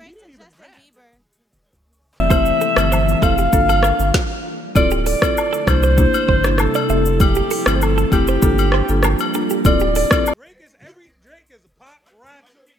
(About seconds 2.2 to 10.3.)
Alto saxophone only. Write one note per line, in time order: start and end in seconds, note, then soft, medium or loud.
2.20 3.19 E5 loud
3.23 4.41 F5 loud
4.76 4.90 D5 loud
5.07 5.69 D5 loud
5.68 6.61 C5 loud
6.60 7.23 A4 loud
7.21 7.77 G4 loud
7.75 7.84 C5 medium
7.82 8.13 A4 medium
8.13 9.31 G4 medium
9.66 9.94 D5 loud
9.97 10.34 D5 loud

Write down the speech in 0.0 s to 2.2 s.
He Drake to didn't even Justin rap. Bieber.